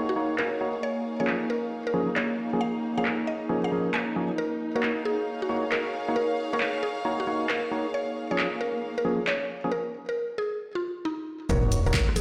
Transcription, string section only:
Already playing: D#4 G#4 C#5 F5
0.83 A#3 D#4
4.62 G#4
4.73 F5
4.89 C#5
7.94 A#3

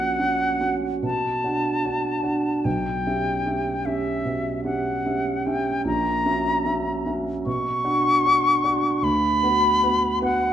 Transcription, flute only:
Already playing: F#5
1.04 A5
2.65 G5
3.85 E5
4.65 F#5
5.46 G5
5.86 A#5
7.46 C#6
9.04 B5
10.23 F#5

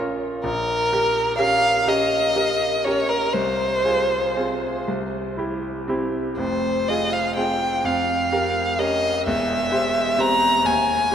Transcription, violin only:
0.45 A#4
1.38 F5
1.88 D#5
2.84 C#5
3.08 A#4
3.32 C5
6.38 C5
6.88 D#5
7.12 F5
7.36 G5
7.85 F5
8.79 D#5
9.27 E5
10.20 A#5
10.66 G#5

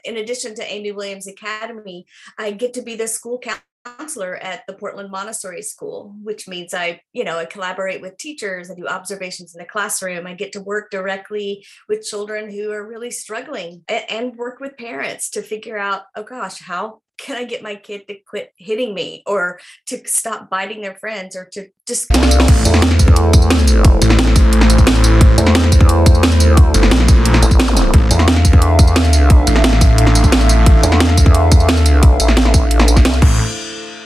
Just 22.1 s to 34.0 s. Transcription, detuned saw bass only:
22.48 A1
24.02 A1
24.87 A1
26.74 G1
26.91 A#1
27.94 A1
29.47 A1
30.32 A1
30.66 A1
33.22 A1

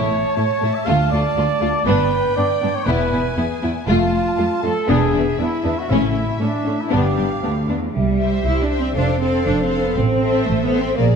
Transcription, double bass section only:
Already playing: A1
0.88 D2
1.87 G1
2.87 E1
3.88 F1
4.89 E1
5.90 A1
6.92 G1
7.94 C2
8.45 C2
8.95 F1
9.45 F1
9.97 A1
10.47 A1
10.98 A#1

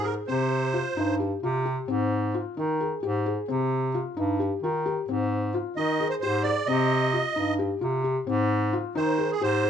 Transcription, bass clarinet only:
Already playing: G#2
0.28 C3
0.96 G2
1.43 C3
1.88 G#2
2.57 D#3
3.02 G#2
3.48 C3
4.17 G2
4.63 D#3
5.08 G#2
5.76 D#3
6.22 G#2
6.68 C3
7.36 G2
7.82 C3
8.27 G#2
8.96 D#3
9.41 G#2

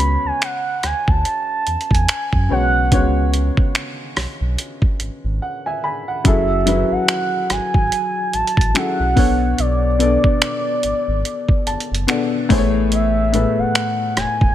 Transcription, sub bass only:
Already playing: C#2
0.24 D2
0.83 D2
1.08 D2
1.67 E2
1.91 E2
2.33 F#2
2.50 B1
2.92 C#2
3.57 B1
4.17 B1
4.41 B1
5.00 G#1
5.24 G#1
6.25 F#1
6.91 G#1
7.50 G#1
7.74 G#1
8.34 A1
8.57 A1
8.99 B1
9.17 B1
9.59 B1
10.24 G#1
10.84 G#1
11.08 G#1
11.67 F#1
11.91 F#1
12.50 A1
13.58 E1
14.17 E1
14.41 E1

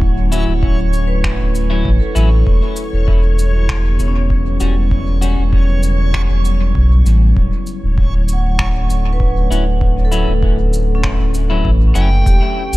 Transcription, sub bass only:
Already playing: D1
0.48 D1
1.40 D1
1.85 A1
2.16 A1
2.47 E1
2.93 E1
3.99 E1
4.61 E1
5.38 E1
6.30 E1
6.75 B1
7.06 A1
7.37 D1
7.84 D1
8.90 D1
9.50 D1
10.28 D1
11.20 D1
11.65 A1
11.96 F#1
12.26 E1
12.73 E1

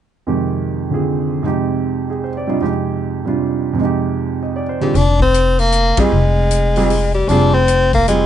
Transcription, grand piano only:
0.27 F2 C3 D#3 G#3 G4
0.91 D3 C4 F4 G#4
1.43 F2 C3 G#3 D#4
1.47 G4
2.10 G#4
2.24 C5
2.37 D5
2.47 C3 G3 D4 F4 D#5
2.61 F2 C3 G#3 D#4 G4
3.25 C3 G3 D4 F4
3.73 F2 C3
3.79 G#3 D#4
3.84 G4
4.43 D#5
4.56 D5
4.69 C5
4.81 D3 C4 F4 G#4
5.98 G3 C4 F4 G#4
6.77 G3 C4 F4 G#4
7.30 G3 C4 F4 G#4
8.08 G3 C4 F4 G#4

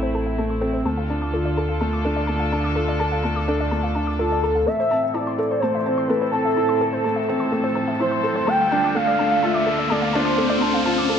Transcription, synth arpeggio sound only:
0.03 C5
0.15 A5
0.26 E5
0.38 A5
0.50 C6
0.61 A4
0.73 C5
0.86 A5
0.97 F5
1.11 A5
1.22 D6
1.34 A4
1.45 D5
1.57 A5
1.69 F5
1.81 A5
1.93 D6
2.05 A4
2.16 D5
2.27 A5
2.40 F5
2.52 A5
2.64 D6
2.76 A4
2.88 D5
3.00 A5
3.12 F5
3.24 A5
3.36 D6
3.48 A4
3.60 D5
3.71 A5
3.83 F5
3.95 A5
4.07 D6
4.19 A4
4.32 D5
4.44 A5
4.55 F5
4.67 A4
4.80 C5
4.91 A5
5.03 E5
5.15 A5
5.27 C6
5.39 A4
5.51 C5
5.62 A5
5.75 E5
5.86 A5
5.98 C6
6.10 A4
6.22 C5
6.33 A5
6.45 E5
6.57 A5
6.69 C6
6.81 A4
6.93 C5
7.04 A5
7.16 E5
7.29 A5
7.40 C6
7.52 A4
7.64 C5
7.75 A5
7.88 E5
8.00 A5
8.12 C6
8.23 A4
8.36 C5
8.47 A5
8.60 F5
8.72 A5
8.84 D6
8.95 A4
9.07 D5
9.19 A5
9.31 F5
9.43 A5
9.54 D6
9.66 A4
9.78 D5
9.90 A5
10.02 F5
10.13 A5
10.25 D6
10.38 A4
10.50 D5
10.62 A5
10.74 F5
10.86 A5
10.98 D6
11.09 A4

